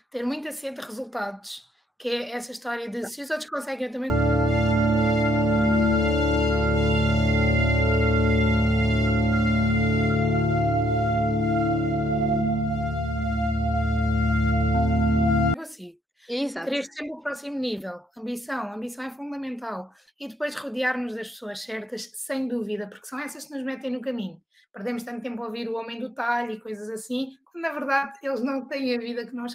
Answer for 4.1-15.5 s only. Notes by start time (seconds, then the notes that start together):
Already playing: D2 A2 D4 D5 F5 A5
12.43 D2 A2 F5
14.74 C4